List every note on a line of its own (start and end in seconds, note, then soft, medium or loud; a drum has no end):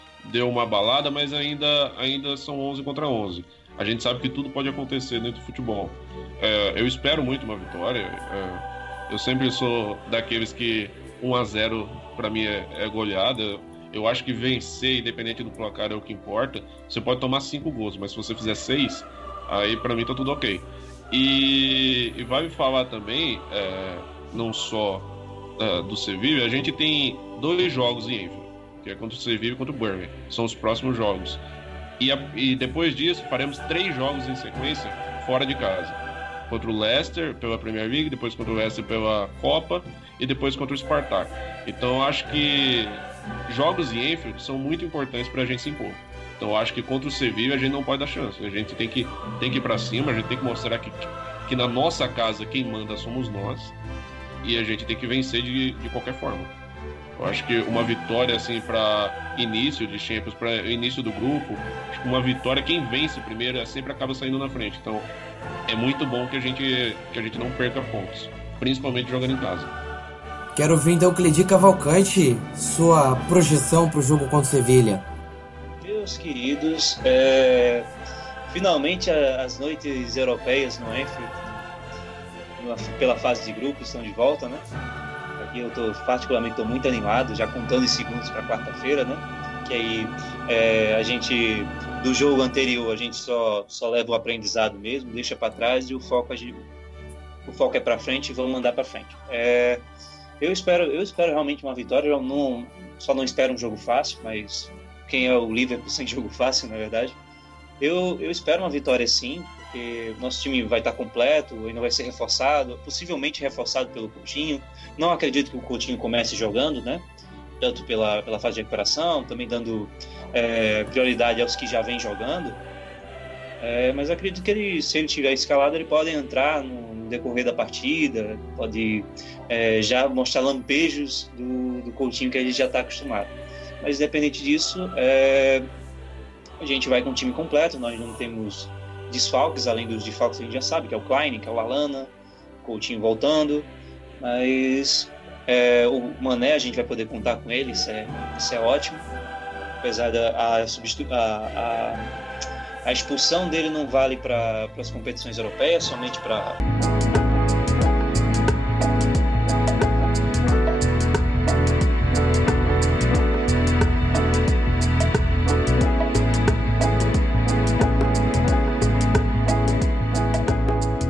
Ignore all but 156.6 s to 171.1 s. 156.60 160.44 C#3 medium
156.60 160.44 G#3 medium
156.60 160.44 A3 medium
156.60 156.80 B3 medium
156.60 171.10 B3 medium
156.60 156.81 C#4 medium
156.60 156.82 E4 medium
156.60 171.10 E4 medium
156.60 156.84 G#4 loud
156.68 157.09 A1 loud
156.80 157.11 B3 medium
156.80 157.11 C#4 medium
156.80 157.12 E4 medium
156.80 shaker medium
156.84 157.13 G#4 medium
157.01 closed hi-hat medium
157.01 shaker soft
157.14 157.59 A1 medium
157.14 157.29 B3 loud
157.14 157.30 C#4 medium
157.14 157.30 E4 medium
157.14 157.31 G#4 loud
157.14 kick loud
157.14 cross-stick loud
157.14 closed hi-hat soft
157.14 shaker soft
157.32 157.40 B3 medium
157.32 157.41 C#4 medium
157.32 157.41 E4 medium
157.32 157.42 G#4 loud
157.49 shaker medium
157.68 157.78 E1 medium
157.68 closed hi-hat medium
157.68 shaker soft
157.78 158.76 B3 medium
157.78 158.78 C#4 medium
157.78 kick loud
157.78 closed hi-hat soft
157.82 158.79 E4 medium
157.82 158.80 G#4 loud
157.82 shaker soft
158.01 cross-stick soft
158.15 158.60 A1 loud
158.15 shaker medium
158.34 closed hi-hat medium
158.34 shaker soft
158.48 kick loud
158.48 cross-stick loud
158.48 closed hi-hat soft
158.48 shaker soft
158.68 159.09 A1 medium
158.80 159.44 B3 medium
158.80 159.45 C#4 medium
158.80 159.46 E4 medium
158.80 159.46 G#4 medium
158.80 low woodblock medium
158.80 shaker medium
159.01 closed hi-hat medium
159.01 shaker soft
159.15 kick loud
159.15 closed hi-hat soft
159.15 shaker soft
159.34 159.76 A1 loud
159.46 159.77 B3 medium
159.46 159.78 C#4 medium
159.46 159.78 E4 medium
159.46 shaker medium
159.50 159.79 G#4 medium
159.67 closed hi-hat medium
159.67 low woodblock medium
159.67 shaker soft
159.79 160.26 A1 medium
159.79 159.95 B3 medium
159.79 159.96 C#4 medium
159.79 159.96 E4 medium
159.79 kick loud
159.79 cross-stick loud
159.79 closed hi-hat soft
159.79 shaker soft
159.83 159.97 G#4 loud
159.99 160.07 B3 medium
159.99 160.07 C#4 medium
159.99 160.08 E4 medium
160.03 160.09 G#4 loud
160.15 shaker medium
160.34 160.45 E1 medium
160.34 closed hi-hat medium
160.34 shaker soft
160.44 161.43 B3 medium
160.44 161.44 D4 medium
160.48 165.77 D3 medium
160.48 165.78 E3 medium
160.48 171.10 A3 medium
160.48 161.45 F#4 medium
160.48 161.47 A4 loud
160.48 kick loud
160.48 closed hi-hat soft
160.48 shaker soft
160.67 low woodblock medium
160.81 161.26 E1 loud
160.81 shaker medium
161.01 closed hi-hat soft
161.01 shaker soft
161.15 kick loud
161.15 cross-stick loud
161.15 closed hi-hat soft
161.15 shaker soft
161.34 161.76 E1 loud
161.46 162.11 B3 medium
161.46 162.12 D4 medium
161.46 162.12 F#4 medium
161.46 162.13 A4 medium
161.46 low woodblock medium
161.46 shaker medium
161.67 closed hi-hat medium
161.67 shaker soft
161.81 kick loud
161.81 closed hi-hat soft
161.81 shaker soft
162.01 162.42 E1 loud
162.12 162.44 B3 medium
162.12 162.44 D4 medium
162.12 162.45 F#4 medium
162.12 shaker medium
162.17 162.46 A4 medium
162.34 closed hi-hat medium
162.34 shaker soft
162.46 162.93 E1 medium
162.46 162.62 B3 medium
162.46 162.62 D4 medium
162.46 162.63 F#4 medium
162.46 162.63 A4 loud
162.46 kick loud
162.46 cross-stick loud
162.46 closed hi-hat soft
162.46 shaker soft
162.65 162.73 B3 medium
162.65 162.74 D4 medium
162.65 162.74 F#4 medium
162.65 162.75 A4 loud
162.82 shaker medium
163.01 163.11 B1 medium
163.01 closed hi-hat medium
163.01 shaker soft
163.11 164.09 B3 medium
163.11 164.11 D4 medium
163.11 kick loud
163.15 164.12 F#4 medium
163.15 164.13 A4 loud
163.15 closed hi-hat soft
163.15 shaker soft
163.34 cross-stick soft
163.48 163.92 E1 loud
163.48 shaker medium
163.67 closed hi-hat medium
163.67 shaker soft
163.81 kick loud
163.81 cross-stick loud
163.81 closed hi-hat soft
163.81 shaker soft
164.00 164.42 E1 medium
164.13 164.78 B3 medium
164.13 164.78 D4 medium
164.13 164.79 F#4 medium
164.13 164.80 A4 medium
164.13 low woodblock medium
164.13 shaker medium
164.34 closed hi-hat medium
164.34 shaker soft
164.48 kick loud
164.48 closed hi-hat soft
164.48 shaker soft
164.67 165.09 E1 loud
164.82 shaker medium
165.00 closed hi-hat medium
165.00 low woodblock medium
165.00 shaker soft
165.14 165.59 E1 medium
165.14 kick loud
165.14 cross-stick medium
165.14 closed hi-hat soft
165.14 shaker soft
165.46 165.76 B3 medium
165.46 165.78 D4 medium
165.46 165.78 F#4 medium
165.46 165.79 A4 medium
165.46 shaker medium
165.67 165.78 B1 medium
165.67 closed hi-hat medium
165.67 shaker soft
165.77 171.10 C#3 medium
165.77 171.10 G#3 medium
165.77 166.76 B3 medium
165.77 166.77 C#4 medium
165.77 kick loud
165.77 closed hi-hat soft
165.81 166.79 E4 medium
165.81 166.80 G#4 loud
165.81 shaker soft
166.00 low woodblock medium
166.15 166.59 A1 medium
166.15 high bongo loud
166.15 shaker medium
166.34 closed hi-hat medium
166.34 shaker soft
166.48 kick loud
166.48 cross-stick loud
166.48 closed hi-hat soft
166.48 shaker soft
166.67 167.09 A1 medium
166.79 167.44 B3 medium
166.79 167.45 C#4 medium
166.79 167.46 E4 medium
166.79 low woodblock medium
166.79 shaker medium
166.84 167.46 G#4 medium
167.00 closed hi-hat medium
167.00 high bongo medium
167.00 shaker soft
167.14 kick loud
167.14 closed hi-hat soft
167.14 shaker soft
167.34 167.76 A1 loud
167.46 167.77 B3 medium
167.46 167.78 C#4 medium
167.46 167.78 E4 medium
167.46 167.79 G#4 medium
167.46 shaker medium
167.67 closed hi-hat soft
167.67 shaker soft
167.79 168.26 A1 medium
167.79 167.95 B3 loud
167.79 167.96 C#4 medium
167.79 167.96 E4 medium
167.79 167.97 G#4 loud
167.79 kick loud
167.79 cross-stick medium
167.79 closed hi-hat soft
167.79 shaker soft
167.99 168.07 B3 medium
167.99 168.07 C#4 medium
167.99 168.08 E4 medium
167.99 high bongo loud
168.03 168.09 G#4 loud
168.15 shaker medium
168.34 168.45 E1 medium
168.34 closed hi-hat medium
168.34 shaker soft
168.44 169.43 B3 medium
168.44 169.44 C#4 medium
168.44 kick loud
168.44 closed hi-hat soft
168.48 169.46 E4 medium
168.48 169.47 G#4 loud
168.48 shaker soft
168.68 cross-stick soft
168.82 169.26 A1 loud
168.82 high bongo medium
168.82 shaker medium
169.01 closed hi-hat medium
169.01 shaker soft
169.15 kick loud
169.15 cross-stick loud
169.15 closed hi-hat soft
169.15 shaker soft
169.34 169.76 A1 medium
169.46 170.11 B3 medium
169.46 170.11 C#4 medium
169.46 170.12 E4 medium
169.46 low woodblock medium
169.46 shaker medium
169.50 170.13 G#4 medium
169.68 closed hi-hat medium
169.68 high bongo medium
169.68 shaker soft
169.81 kick loud
169.81 closed hi-hat soft
169.81 shaker soft
170.01 170.42 A1 loud
170.13 170.44 B3 medium
170.13 170.44 C#4 medium
170.13 170.45 E4 medium
170.13 shaker medium
170.17 170.46 G#4 medium
170.34 closed hi-hat medium
170.34 low woodblock medium
170.34 shaker soft
170.47 170.93 A1 medium
170.47 170.62 B3 medium
170.47 170.63 C#4 medium
170.47 170.63 E4 medium
170.47 170.64 G#4 loud
170.47 kick loud
170.47 cross-stick medium
170.47 closed hi-hat soft
170.47 shaker soft
170.66 170.74 B3 medium
170.66 170.74 C#4 medium
170.66 170.75 E4 medium
170.66 170.76 G#4 loud
170.66 high bongo medium
170.82 shaker medium
171.01 171.10 E1 medium
171.01 closed hi-hat medium
171.01 shaker soft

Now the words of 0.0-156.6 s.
deu uma balada, mas ainda, ainda são 11 contra 11. A gente sabe que tudo pode acontecer dentro do futebol. É, eu espero muito uma vitória. É, eu sempre sou daqueles que 1 a 0 para mim é, é, goleada. Eu acho que vencer, independente do placar, é o que importa. Você pode tomar cinco gols, mas se você fizer seis, aí para mim tá tudo ok. E, e vai me falar também, é, não só uh, do Sevilla, a gente tem dois jogos em Enfield, que é contra o Sevilla e contra o Birmingham. São os próximos jogos. E, a, e depois disso, faremos três jogos em sequência fora de casa. Contra o Leicester pela Premier League, depois contra o Leicester pela Copa e depois contra o Spartak. Então acho que jogos em Enfield são muito importantes para a gente se impor. Então acho que contra o Sevilla a gente não pode dar chance. A gente tem que, tem que ir para cima, a gente tem que mostrar que, que na nossa casa quem manda somos nós e a gente tem que vencer de, de qualquer forma. Eu acho que uma vitória assim para início de Champions, para início do grupo, uma vitória quem vence primeiro sempre acaba saindo na frente. Então é muito bom que a gente que a gente não perca pontos, principalmente jogando em casa. Quero ouvir então Cledi Cavalcante, sua projeção para o jogo contra o Sevilha. Meus queridos, é... finalmente as noites europeias no Enfield pela fase de grupos estão de volta, né? Aqui eu tô particularmente muito animado, já contando os segundos para quarta-feira, né? Que aí é, a gente do jogo anterior a gente só só leva o aprendizado mesmo, deixa para trás e o foco o foco é para frente e vamos mandar para frente. É, eu espero eu espero realmente uma vitória, eu não só não espero um jogo fácil, mas quem é o Liverpool sem jogo fácil, na verdade. Eu, eu espero uma vitória sim, porque nosso time vai estar completo, ainda vai ser reforçado, possivelmente reforçado pelo Coutinho. Não acredito que o Coutinho comece jogando, né? Tanto pela, pela fase de recuperação, também dando é, prioridade aos que já vêm jogando. É, mas acredito que ele, se ele tiver escalado, ele pode entrar no decorrer da partida, pode é, já mostrar lampejos do, do Coutinho que ele já está acostumado. Mas independente disso, é, a gente vai com o time completo, nós não temos desfalques, além dos desfalques que a gente já sabe, que é o Klein, que é o Alana, o Coutinho voltando, mas é, o Mané a gente vai poder contar com ele, isso é, isso é ótimo, apesar da a, a, a expulsão dele não vale para as competições europeias, somente para